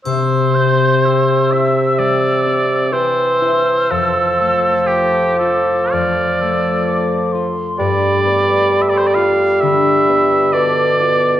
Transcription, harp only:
\new Staff \with { instrumentName = "Harp" } { \time 4/4 \key c \major \tempo 4 = 64 c8 c'8 g'8 e'8 g8 c'8 g'8 e'8 | f,8 a8 a'8 f'8 f,8 a8 a'8 f'8 | g,8 b8 a'8 f'8 d8 b8 a'8 f'8 | }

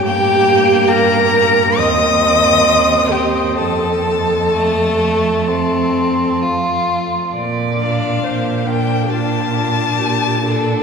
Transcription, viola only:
\new Staff \with { instrumentName = "Viola" } { \time 4/4 \key bes \major \tempo 4 = 66 g'4 bes'4 ees''4. g'8 | a'2. r4 | d''4 c''8 bes'8 f'4 g'8 a'8 | }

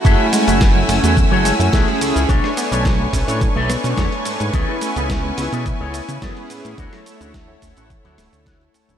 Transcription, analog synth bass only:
\new Staff \with { instrumentName = "Analog synth bass" } { \clef bass \time 4/4 \key fis \minor \tempo 4 = 107 fis,,16 r8 fis,,8. fis,,16 e,8 fis,,8 fis,16 b,,16 r16 cis,16 cis,16 | b,,16 r8 b,,8. b,,16 a,8 b,,8 b,16 e,16 r16 gis,16 gis,16 | cis,16 r8 cis,8. cis,16 b,8 cis,8 cis16 fis,16 r16 a,16 a,16 | d,16 r8 d,8. d,16 a,,8 d,16 d,,16 d,8. d,,16 d,,16 | }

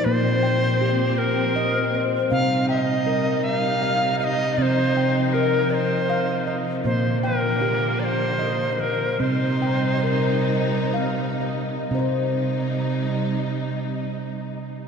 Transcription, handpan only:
<<
  \new Staff \with { instrumentName = "Handpan" } { \time 6/8 \key c \minor \tempo 4. = 53 << { c''8 g''4. r8 c''8~ | c''8 g''4. r8 ees''8~ | ees''8 g''4. r8 ees''8~ | ees''8 g''4. r8 c''8~ |
c''8 g''4. r8 ees''8~ | ees''8 r2 r8 | } \\ { bes4 g'4 ees''4 | c'4 bes'4 f''4 | c'4 bes'4 f''4 | bes4 g'4 ees''4 |
c'4 bes'4 f''4 | r2. | } >> }
  \new Staff \with { instrumentName = "Handpan" } { \clef bass \time 6/8 \key c \minor bes,2. | c2. | c2. | bes,2. |
c2. | <c c' c''>2. | }
>>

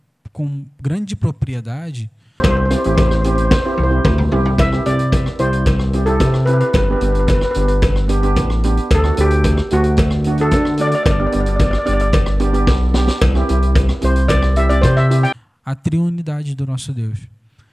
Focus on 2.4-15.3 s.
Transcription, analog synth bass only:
\new Staff \with { instrumentName = "Analog synth bass" } { \clef bass \time 4/4 \key c \major \tempo 4 = 111 c,8. a,,4.~ a,,16 c,8 d,8 c,8 | c,8 c,4 c,4. c4 | g,,8 g,,4 g,,4. a,,4 | d,8 d,4 d,4. d4 |
g,,8 g,,4 g,,4. b,,4 | c,8 c,4 c,4. c4 | }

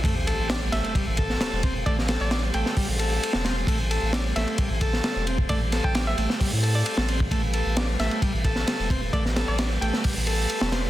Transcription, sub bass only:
\new Staff \with { instrumentName = "Sub bass" } { \clef bass \time 4/4 \key a \minor \tempo 4 = 132 a,,8. a,,8. a,,16 r16 a,,16 a,,8. r16 e,,8. | a,,8. a,,8. a,,16 r8 a,,8. r16 e,,8. | a,,8. a,,8. a,,16 r16 a,,16 a,,8. r16 e,,8. | a,,8. a,,8. a,,16 r8 a,8. r16 a,,8. |
a,,8. a,,8. a,,16 r16 a,,16 a,,8. r16 e,,8. | a,,8. a,,8. a,,16 r8 a,,8. r16 e,,8. | }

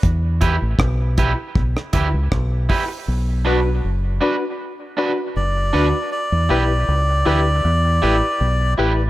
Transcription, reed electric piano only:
\new Staff \with { instrumentName = "Reed electric piano" } { \time 4/4 \key b \minor \tempo 4 = 79 r1 | r8 <d' fis' b'>16 r8. <d' fis' b'>16 r8. <d' fis' b'>16 <fis' b'>16 r8 <d' fis' b'>16 r16 | r8 <e' g' b'>16 r8. <e' g' b'>16 r8. <e' g' b'>16 r8. <e' g' b'>16 r16 | }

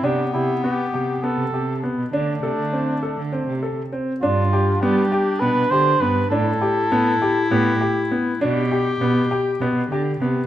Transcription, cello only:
\new Staff \with { instrumentName = "Cello" } { \clef bass \time 7/8 \key g \mixolydian \tempo 4 = 100 c16 r16 c8 r8 c8 r16 c16 c8. b,16 | d8 c16 d8 r8 d8 c8 r8. | g,4 g8 r8 b,16 b,16 d8 g,8 | a,8 r8 a,8 r8 a,8 r4 |
b,4 b,8 r8 b,16 b,16 d8 c8 | }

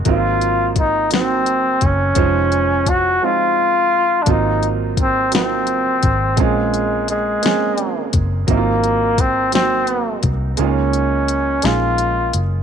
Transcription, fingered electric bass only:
\new Staff \with { instrumentName = "Fingered electric bass" } { \clef bass \time 6/8 \key aes \mixolydian \tempo 4. = 57 aes,,2~ aes,,8 ges,,8 | f,,4. r4. | aes,,2~ aes,,8 aes,,8 | bes,,4. f,,4 ges,,8 |
aes,,2~ aes,,8 c,8 | des,4. bes,,4 ges,,8 | }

